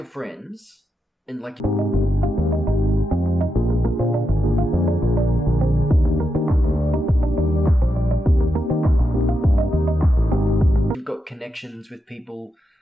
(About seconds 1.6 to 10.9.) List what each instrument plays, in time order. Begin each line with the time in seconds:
Already playing: ambient pad C3 G#3 G4
1.64 fingered electric bass G#2, tine electric piano G#3 C4 D#4 G4, clean electric guitar C4
1.79 clean electric guitar D#4
1.93 fingered electric bass G1, muted clean electric guitar stroke
2.23 tine electric piano G#3 C4 D#4 G4, clean electric guitar F4
2.38 fingered electric bass D#2, muted clean electric guitar stroke
2.52 clean electric guitar D#4
2.67 fingered electric bass G#1, clean electric guitar D#4
3.11 fingered electric bass F2, clean electric guitar C4
3.26 muted clean electric guitar stroke
3.41 clean electric guitar D#4
3.55 fingered electric bass A#1, ambient pad D3 A#3 G#4, tine electric piano A#3 D4 F4 G#4
3.70 muted clean electric guitar stroke
3.84 tine electric piano A#3 D4 F4 G#4, clean electric guitar A#3
3.99 fingered electric bass A#2, clean electric guitar C4
4.14 clean electric guitar D4
4.29 fingered electric bass G#1, muted clean electric guitar stroke
4.43 tine electric piano A#3 D4 F4 G#4
4.58 clean electric guitar F4
4.73 fingered electric bass F2
4.88 clean electric guitar D4
5.02 fingered electric bass A#1, muted clean electric guitar stroke
5.17 clean electric guitar D4
5.46 fingered electric bass A#1
5.61 clean electric guitar C4
5.90 fingered electric bass D#2, ambient pad G3 G4 D5, tine electric piano A#3 D4 D#4 G4, kick, closed hi-hat
6.05 muted clean electric guitar stroke, closed hi-hat
6.20 clean electric guitar A#3
6.35 fingered electric bass D#3, tine electric piano A#3 D4 D#4 G4, clean electric guitar C4, closed hi-hat
6.49 clean electric guitar D4, kick, snare, clap, closed hi-hat
6.64 fingered electric bass D2, muted clean electric guitar stroke, closed hi-hat
6.93 tine electric piano A#3 D4 D#4 G4, clean electric guitar D#4, closed hi-hat
7.08 fingered electric bass A#1, muted clean electric guitar stroke, kick, closed hi-hat
7.23 clean electric guitar D4, closed hi-hat
7.38 fingered electric bass D#2, clean electric guitar D4
7.52 closed hi-hat
7.67 kick, snare, clap, closed hi-hat
7.82 fingered electric bass A#1, clean electric guitar C4, closed hi-hat
7.96 muted clean electric guitar stroke
8.11 clean electric guitar D4, closed hi-hat
8.26 fingered electric bass D#2, ambient pad C3 A#3 D#4, tine electric piano A#3 C4 D#4 G4, kick, closed hi-hat, shaker
8.40 muted clean electric guitar stroke, closed hi-hat, shaker
8.55 tine electric piano A#3 C4 D#4 G4, clean electric guitar A#3, shaker
8.70 fingered electric bass D#3, clean electric guitar C4, closed hi-hat, shaker
8.85 clean electric guitar D#4, kick, snare, clap, closed hi-hat, shaker
8.99 fingered electric bass A#1, muted clean electric guitar stroke, closed hi-hat, shaker
9.14 tine electric piano A#3 C4 D#4 G4, shaker
9.29 clean electric guitar F4, closed hi-hat, shaker
9.44 fingered electric bass G2, kick, closed hi-hat, shaker
9.58 clean electric guitar D#4, closed hi-hat, shaker
9.73 fingered electric bass D#2, muted clean electric guitar stroke, shaker
9.87 clean electric guitar D#4, closed hi-hat, shaker
10.02 kick, snare, clap, closed hi-hat, shaker
10.17 fingered electric bass A1, closed hi-hat, shaker
10.31 fingered electric bass G#1, tine electric piano G#3 C4 D#4 G4, ambient pad G#3 G4, clean electric guitar C4, shaker
10.46 closed hi-hat, shaker
10.61 kick, closed hi-hat, shaker
10.76 muted clean electric guitar stroke, closed hi-hat, shaker
10.90 clean electric guitar A#3, shaker